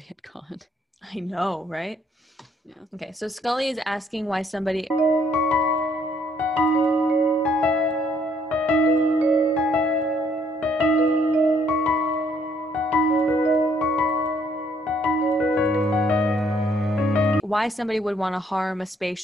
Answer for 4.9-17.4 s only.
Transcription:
4.98 5.21 D#5 medium
5.34 5.56 C#6 medium
5.51 5.74 B5 medium
6.39 6.62 F#5 medium
6.57 6.80 D#4 medium
6.57 6.80 B5 medium
6.75 6.98 C#5 soft
7.10 7.33 C#5 medium
7.45 7.68 G#5 medium
7.63 7.86 E5 medium
8.51 8.74 D#5 medium
8.69 8.92 D#4 medium
8.69 8.92 E5 medium
8.86 9.09 B4 medium
9.21 9.45 C#5 medium
9.57 9.80 G#5 medium
9.74 9.97 E5 medium
10.63 10.86 D#5 medium
10.80 11.03 D#4 medium
10.80 11.03 E5 medium
10.98 11.21 B4 medium
11.34 11.56 D#5 medium
11.68 11.92 C#6 medium
11.86 12.09 B5 medium
12.75 12.98 F#5 soft
12.92 13.15 D#4 medium
12.92 13.15 B5 medium
13.10 13.33 C#5 soft
13.28 13.51 B4 soft
13.45 13.68 D#5 medium
13.81 14.04 C#6 soft
13.98 14.21 B5 medium
14.87 15.09 F#5 soft
15.04 15.27 D#4 medium
15.04 15.27 B5 medium
15.22 15.45 C#5 soft
15.40 15.63 B4 soft
15.57 17.40 G#2 soft
15.57 15.80 C#5 medium
15.75 15.98 B4 medium
15.92 16.15 F#5 soft
16.10 16.33 D#5 medium
16.98 17.21 C#4 soft
16.98 17.21 C#5 soft
17.16 17.39 D#5 medium
17.33 17.40 D#4 medium

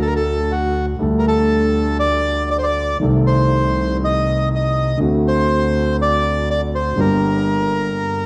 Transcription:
0.00 0.90 D2 medium
0.00 0.90 D2 soft
0.00 0.90 D3 medium
0.00 0.89 F#3 soft
0.00 0.91 D4 soft
0.00 0.91 F#4 medium
0.00 0.08 A4 medium
0.07 0.14 A#4 medium
0.16 0.52 A4 medium
0.52 0.86 F#4 medium
0.99 2.90 D2 soft
0.99 2.91 D2 medium
0.99 2.91 D3 soft
0.99 2.90 G3 soft
0.99 2.90 A3 soft
0.99 2.91 D4 soft
0.99 2.91 A4 medium
1.19 1.25 A#4 medium
1.28 1.97 A4 medium
1.99 2.49 D5 medium
2.51 2.57 D5 medium
2.59 2.65 C5 medium
2.64 2.97 D5 medium
3.00 4.90 C2 medium
3.00 4.91 C2 medium
3.00 4.91 C3 medium
3.00 4.89 D#3 soft
3.00 4.90 A3 soft
3.00 4.91 C4 soft
3.04 4.91 A4 soft
3.27 3.97 C5 medium
4.04 4.48 D#5 medium
4.55 4.99 D#5 medium
4.97 6.89 D2 medium
4.97 6.88 D3 medium
4.97 6.88 A3 soft
4.97 6.89 C4 soft
4.97 6.89 F#4 soft
5.28 5.97 C5 medium
6.02 6.49 D5 medium
6.50 6.61 D5 medium
6.75 7.00 C5 medium
6.95 8.26 G1 medium
6.95 7.93 G1 medium
6.95 8.26 G2 medium
6.95 8.26 D3 soft
6.95 8.26 G3 soft
6.95 8.26 A#3 soft
6.95 8.26 G4 soft
7.00 8.26 A#4 medium

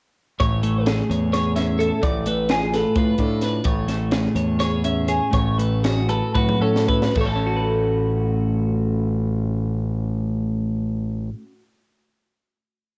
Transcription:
0.40 1.00 A1 medium
0.40 2.01 A2 medium
0.40 0.87 C#5 medium
0.40 kick loud
0.40 closed hi-hat medium
0.63 2.26 A3 medium
0.63 closed hi-hat medium
0.86 1.32 G#4 medium
0.86 snare loud
0.86 closed hi-hat medium
1.10 1.90 E2 loud
1.10 1.80 C#5 medium
1.10 closed hi-hat medium
1.33 2.00 G#4 medium
1.33 1.55 C#5 medium
1.33 snare soft
1.33 closed hi-hat medium
1.56 2.00 C#4 medium
1.56 1.80 E5 medium
1.56 snare soft
1.56 closed hi-hat medium
1.79 2.03 A4 medium
1.79 2.01 E5 medium
1.79 closed hi-hat medium
2.02 2.83 A1 medium
2.02 3.64 A2 medium
2.02 2.26 D5 medium
2.02 kick loud
2.02 closed hi-hat medium
2.26 3.88 A3 medium
2.26 2.50 B4 medium
2.26 closed hi-hat medium
2.49 2.97 F4 medium
2.49 2.74 G#4 medium
2.49 snare medium
2.49 closed hi-hat medium
2.74 2.96 A4 medium
2.74 3.42 B4 medium
2.74 snare soft
2.74 closed hi-hat medium
2.96 3.16 A2 medium
2.96 3.64 F4 medium
2.96 3.20 B4 medium
2.96 kick loud
2.96 closed hi-hat medium
3.18 3.59 A2 medium
3.18 3.64 D4 medium
3.18 3.43 A4 medium
3.18 kick medium
3.18 closed hi-hat medium
3.41 3.63 B4 medium
3.41 3.65 B4 medium
3.41 snare soft
3.41 closed hi-hat medium
3.64 4.26 A1 medium
3.64 5.31 A2 medium
3.64 4.12 C#5 medium
3.64 kick loud
3.64 closed hi-hat medium
3.88 5.58 A3 medium
3.88 snare soft
3.88 closed hi-hat medium
4.11 4.58 G#4 soft
4.11 snare loud
4.11 closed hi-hat medium
4.35 5.19 E2 medium
4.35 5.08 C#5 medium
4.35 closed hi-hat medium
4.59 5.30 G#4 medium
4.59 4.84 C#5 medium
4.59 snare soft
4.59 closed hi-hat medium
4.84 6.12 C#4 medium
4.84 5.09 E5 medium
4.84 closed hi-hat medium
5.08 5.33 G#4 medium
5.08 6.09 C#5 medium
5.08 closed hi-hat medium
5.31 6.21 A1 medium
5.31 7.15 A2 medium
5.31 5.58 C#5 medium
5.31 kick loud
5.31 closed hi-hat medium
5.58 7.12 A3 medium
5.58 5.83 B4 medium
5.58 closed hi-hat medium
5.83 6.35 F#4 soft
5.83 6.09 G#4 medium
5.83 snare loud
5.83 closed hi-hat medium
6.09 6.34 A4 medium
6.09 6.88 B4 medium
6.09 closed hi-hat medium
6.34 6.58 A2 medium
6.34 7.13 F#4 medium
6.34 6.61 B4 medium
6.34 kick loud
6.34 high tom medium
6.49 high tom medium
6.60 7.07 A2 medium
6.60 7.13 C#4 medium
6.60 6.88 A4 medium
6.76 snare medium
6.88 7.03 A4 medium
6.88 7.16 B4 medium
6.88 kick medium
7.02 7.16 B4 soft
7.02 snare medium
7.15 11.29 A1 medium
7.15 11.33 A2 medium
7.15 11.30 A4 medium
7.15 kick medium
7.15 crash medium
7.21 7.26 C#5 medium
7.26 11.43 A3 medium
7.26 7.29 E5 medium
7.26 11.42 A5 medium
7.36 11.52 C#4 medium
7.46 11.63 F#4 medium
7.56 11.73 B4 soft

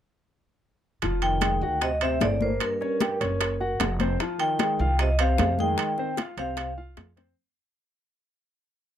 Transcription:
1.02 1.58 F1 medium
1.02 1.35 F3 medium
1.02 1.35 F4 medium
1.02 high bongo medium
1.02 high conga soft
1.02 high timbale medium
1.22 1.78 D#3 medium
1.22 1.84 G5 loud
1.22 high conga soft
1.22 high timbale medium
1.41 1.59 G#3 medium
1.41 1.59 G#4 medium
1.41 high bongo medium
1.41 high conga medium
1.41 high timbale medium
1.41 low timbale medium
1.61 2.17 D2 medium
1.61 1.95 F#4 medium
1.61 1.95 F#5 medium
1.61 high conga soft
1.81 1.91 C3 medium
1.81 1.91 D#5 medium
1.81 high bongo medium
1.81 high conga soft
1.81 high timbale medium
2.01 2.20 C3 medium
2.01 2.35 C4 medium
2.01 2.35 C5 medium
2.01 2.22 E5 medium
2.01 high conga soft
2.01 high timbale medium
2.21 2.56 G1 medium
2.21 2.40 A2 medium
2.21 2.40 D5 medium
2.21 high bongo medium
2.21 low bongo medium
2.21 high conga medium
2.21 high timbale medium
2.21 low timbale medium
2.41 2.50 A2 medium
2.41 2.74 A#3 medium
2.41 2.74 A#4 medium
2.41 2.51 C5 medium
2.41 high conga medium
2.60 3.37 G2 medium
2.60 3.77 A#4 medium
2.60 high bongo medium
2.60 high conga soft
2.60 high timbale medium
2.81 2.97 C#4 medium
2.81 2.98 C#5 medium
2.81 high bongo soft
2.81 high conga soft
3.00 3.17 G4 medium
3.00 3.18 G5 medium
3.00 high bongo medium
3.00 high conga medium
3.00 high timbale medium
3.00 low timbale medium
3.20 3.76 F#1 medium
3.20 3.53 C#4 medium
3.20 3.53 C#5 medium
3.20 high bongo soft
3.20 high conga soft
3.20 high timbale medium
3.40 high bongo medium
3.40 high conga soft
3.40 high timbale medium
3.60 3.93 F#4 medium
3.60 3.93 F#5 medium
3.60 high conga soft
3.80 4.15 F1 medium
3.80 high bongo medium
3.80 low bongo medium
3.80 high conga medium
3.80 high timbale medium
3.80 low timbale medium
4.00 4.17 C4 medium
4.00 4.17 C5 medium
4.00 high bongo soft
4.00 high conga medium
4.00 high timbale medium
4.20 4.53 F3 medium
4.20 4.54 F4 medium
4.20 high bongo medium
4.20 high conga soft
4.20 high timbale medium
4.39 4.96 D#3 medium
4.39 4.95 G5 loud
4.39 high conga soft
4.39 high timbale medium
4.59 4.76 G#3 medium
4.59 4.77 G#4 medium
4.59 high bongo medium
4.59 high conga medium
4.59 high timbale medium
4.59 low timbale medium
4.79 5.35 C2 loud
4.79 5.13 F4 medium
4.79 5.13 F5 medium
4.79 high conga soft
4.99 5.09 C3 medium
4.99 5.09 D#5 medium
4.99 high bongo medium
4.99 high conga soft
4.99 high timbale medium
5.19 5.57 C3 medium
5.19 5.52 C4 medium
5.19 5.52 C5 medium
5.19 5.56 F5 medium
5.19 high conga soft
5.19 high timbale medium
5.38 5.74 F2 medium
5.38 high bongo medium
5.38 low bongo medium
5.38 high conga medium
5.38 high timbale medium
5.38 low timbale medium
5.59 6.15 D#3 medium
5.59 5.92 G#3 medium
5.59 5.92 G#4 medium
5.59 6.15 G5 medium
5.59 high conga medium
5.78 high bongo medium
5.78 high conga soft
5.78 high timbale medium
5.98 6.15 C4 medium
5.98 6.15 C5 medium
5.98 high bongo soft
5.98 high conga soft
6.17 6.35 F4 medium
6.17 6.35 F5 medium
6.17 high bongo medium
6.17 high conga medium
6.17 high timbale medium
6.17 low timbale medium
6.37 6.93 C2 medium
6.37 6.75 C3 medium
6.37 6.71 C4 medium
6.37 6.71 C5 medium
6.37 6.76 F5 medium
6.37 high bongo soft
6.37 high conga soft
6.37 high timbale medium
6.57 high bongo medium
6.57 high conga soft
6.57 high timbale medium
6.77 7.10 F4 medium
6.77 7.10 F5 medium
6.77 high conga soft
6.97 7.33 F2 medium
6.97 high bongo medium
6.97 high conga medium
6.97 high timbale medium
6.97 low timbale medium
7.16 7.33 C4 medium
7.16 7.33 C5 medium
7.16 low bongo medium
7.16 high conga medium
7.16 high timbale medium

